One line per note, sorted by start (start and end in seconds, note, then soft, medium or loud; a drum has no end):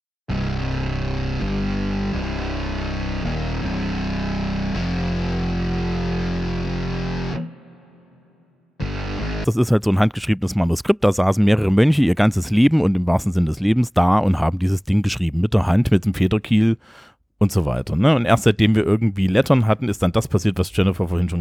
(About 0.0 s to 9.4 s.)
0.29 1.37 C1 loud
0.29 1.39 C2 loud
0.29 1.40 G2 loud
0.29 1.40 C3 loud
1.41 2.10 G1 medium
1.41 2.11 G2 medium
1.41 2.12 D3 loud
1.41 2.12 G3 medium
2.14 3.21 C1 medium
2.14 3.23 C2 medium
2.14 3.23 G2 loud
2.14 3.23 C3 medium
3.24 3.60 D#1 medium
3.24 3.62 D#2 medium
3.24 3.62 A#2 medium
3.24 3.63 D#3 loud
3.63 4.71 C1 medium
3.63 4.74 C2 medium
3.63 4.75 G2 medium
3.63 4.75 C3 medium
4.74 7.30 F1 medium
4.74 7.31 F2 medium
4.74 7.32 C3 loud
4.74 7.32 F3 loud
7.33 muted fingered electric bass stroke soft
7.33 muted distorted electric guitar stroke medium
8.80 9.17 G1 loud
8.80 9.18 G2 medium
8.80 9.19 D3 medium
8.80 9.19 G3 loud
9.19 9.44 G#1 medium
9.19 9.44 G#2 loud
9.19 9.44 D#3 loud
9.19 9.44 G#3 loud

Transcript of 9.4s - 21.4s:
Das ist halt so ein handgeschriebenes Manuskript. Da saßen mehrere Mönche ihr ganzes Leben und im wahrsten Sinne des Lebens da und haben dieses Ding geschrieben. Mit der Hand, mit dem Federkiel und so weiter. Ne? Und erst seitdem wir irgendwie Lettern hatten, ist dann das passiert, was Jennifer vorhin schon